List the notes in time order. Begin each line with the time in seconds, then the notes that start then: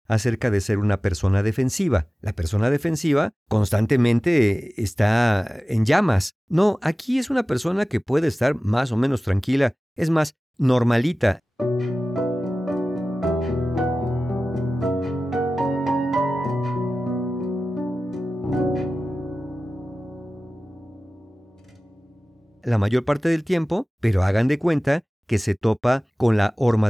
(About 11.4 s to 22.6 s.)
11.60 B2 F#4 D5
11.89 F#3
12.16 D4 B4 E5
12.43 F#3
12.67 D4 F#4 D5
12.96 F#3
13.23 E2 G4 E5
13.49 B2
13.75 E3 F#5
13.79 B4
14.02 B2
14.29 G3
14.54 B2
14.81 F#2 A#4 E5
15.05 C#3
15.32 A#3 A#4 F#5
15.58 C#3 C#5 A#5
15.87 C#4 C#5 A#5
16.13 C#3 D5 B5
16.45 B2
16.76 F#3
17.06 B3
17.40 F#3
17.77 D4
18.13 F#3
18.43 B1 F#2
18.49 D3 B3 F#5
18.56 F#4 C#5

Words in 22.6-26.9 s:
la mayor parte del tiempo, pero hagan de cuenta que se topa con la horma